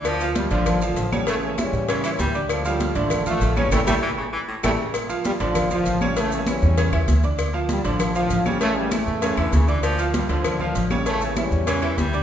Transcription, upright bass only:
X:1
M:4/4
L:1/8
Q:1/4=196
K:Dm
V:1 name="Upright bass" clef=bass
D,,3 A,,,3 A,,,2- | A,,,3 A,,3 D,,2- | D,,3 A,,,3 A,,,2 | A,,, A,,, z4 A,,, z |
z3 A,,,3 A,,,2- | A,,,3 E,,2 E,, D,,2- | D,,3 A,,,3 A,,,2- | A,,,3 E,,2 E,, D,,2- |
D,,3 D,,3 A,,,2- | A,,,3 E,,3 D,,2 |]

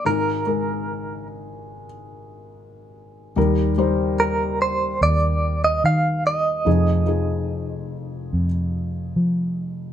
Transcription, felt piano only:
X:1
M:4/4
L:1/8
Q:1/4=73
K:Eb
V:1 name="Felt piano"
[A,EB] [A,EB]3 z4 | [G,EB] [G,Ec]3 z4 | [F,EA] [F,EA]3 z4 |]
V:2 name="Felt piano" clef=bass
[A,,,A,,]8 | [E,,E,]8 | [F,,,F,,]8 |]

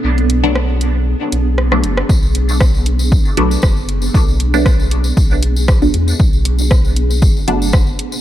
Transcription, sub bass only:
X:1
M:4/4
L:1/8
Q:"Swing 16ths" 1/4=117
K:Bdor
V:1 name="Sub bass" clef=bass
B,,,4 z B,,,2 F,,, | B,,,4 z B,,, F,,,2 | B,,,4 B,,,3 E,, | B,,,4 F,,, F,,,2 z |]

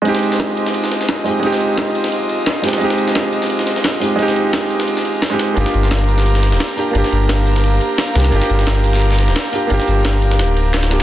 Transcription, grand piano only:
X:1
M:4/4
L:1/16
Q:"Swing 16ths" 1/4=174
K:Fdor
V:1 name="Grand piano"
[A,CEG]12- [A,CEG]2 [A,CEG]2 | [A,CEG]12- [A,CEG]2 [A,CEG]2 | [A,CEG]12- [A,CEG]2 [A,CEG]2 | [A,CEG]12- [A,CEG] [A,CEG]3 |
[B,DFG]12- [B,DFG]2 [B,DFG]2 | [B,DFG]12- [B,DFG]2 [B,DFG]2 | [B,DFG]12- [B,DFG]2 [B,DFG]2 | [B,DFG]12- [B,DFG]2 [B,DFG]2 |]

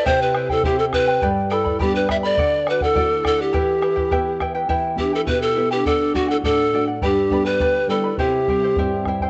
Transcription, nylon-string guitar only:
X:1
M:2/4
L:1/8
Q:1/4=103
K:Em
V:1 name="Nylon-string guitar"
C,2 [CEG]2 | G,,2 [G,B,D]2 | D,2 [A,DF]2 | E,2 [B,EG]2 |
E, [B,EG] B,, [B,EG] | D, [A,DF] A,, [A,DF] | G,, [G,B,D] D, [G,B,D] | C, [G,CE] G,, [G,CE] |]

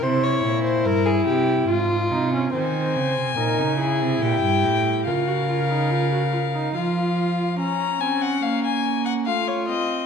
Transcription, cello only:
X:1
M:3/4
L:1/16
Q:1/4=72
K:Fm
V:1 name="Cello" clef=bass
C,2 B,,2 G,,2 C,2 A,,2 C,2 | [K:Bbm] E,2 D, C, B,, D,2 C, B,, =G,, =A,,2 | D,8 F,4 | z12 |]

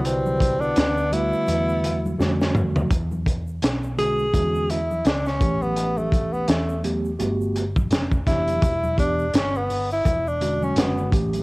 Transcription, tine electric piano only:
X:1
M:4/4
L:1/8
Q:"Swing 16ths" 1/4=84
K:Em
V:1 name="Tine electric piano"
[D,EFB]2 z [D,G,A,F]3 [D,G,A,F]2 | [K:Edor] z3 [D,^G,CF] [D,G,CF] z2 [E,A,C=G]- | [E,A,CG]2 z [F,A,B,G] [A,B,FG] z2 [E,B,DG] | z [E,B,DG] z3 [D,^G,CF]2 [E,A,C=G] |]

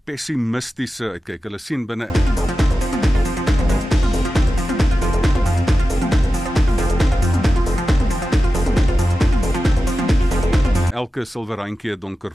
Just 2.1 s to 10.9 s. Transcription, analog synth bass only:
X:1
M:4/4
L:1/16
Q:1/4=136
K:Fm
V:1 name="Analog synth bass" clef=bass
z2 F,,, z2 G,,, z3 F,,, z3 A,,, G,,, z | z2 F,,, z2 G,,, z4 F,,, F,,, z A,,, F,, z | z2 F,,, z2 G,,, z4 F,,, F,,, z A,,, F,, z | z2 F,,, z2 G,,, z4 F,,, F,,, z A,,, F,, z |
z2 F,,, z2 G,,, z4 F,,, F,,, z A,,, F,, z |]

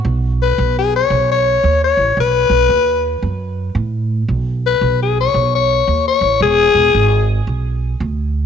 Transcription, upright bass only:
X:1
M:4/4
L:1/8
Q:"Swing" 1/4=113
K:Bmix
V:1 name="Upright bass" clef=bass
B,,,2 B,,,2 B,,,2 D,, A,,, | B,,, B,,, D,,2 F,,2 A,,2 | B,,,2 B,,,2 B,,,2 D,, A,,, | E,,, E,,, G,,,2 B,,,2 =D,,2 |]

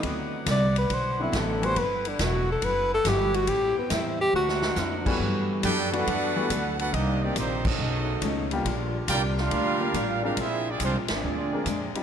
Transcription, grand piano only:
X:1
M:4/4
L:1/8
Q:"Swing" 1/4=139
K:G
V:1 name="Grand piano"
[D,F,B,CE]2 z3 [D,F,B,CE]2 [E,G,A,B,F] | z6 [E,G,A,B,F] z | z6 z [E,G,A,B,F]- | [E,G,A,B,F]2 z [E,G,A,B,F] z [E,G,A,B,F] z2 |
z [_E,_B,CDG] z4 z [G,B,D=FG] | z4 z [G,_B,D=F_B] z [_A,CDFB] | z4 z [_A,CD=F_B] z [G,C_EFG] |]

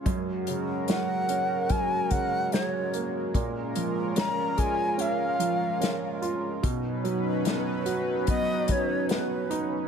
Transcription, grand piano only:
X:1
M:4/4
L:1/8
Q:1/4=73
K:F#
V:1 name="Grand piano" clef=bass
F,, C, F, C F, C, F, A, | A,, E, C G C E, C E | B,, F, B, F B, F, B, D |]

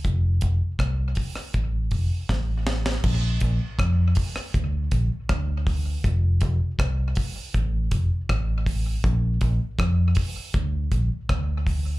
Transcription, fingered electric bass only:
X:1
M:4/4
L:1/16
Q:1/4=80
K:Bb
V:1 name="Fingered electric bass" clef=bass
F,,,2 F,,, z C,,2 z2 A,,,2 F,,, z A,,,4 | B,,,2 B,,, z F,,2 z2 D,,2 B,,, z D,,4 | F,,,2 F,,, z C,,2 z2 A,,,2 F,,, z A,,,4 | B,,,2 B,,, z F,,2 z2 D,,2 B,,, z D,,4 |]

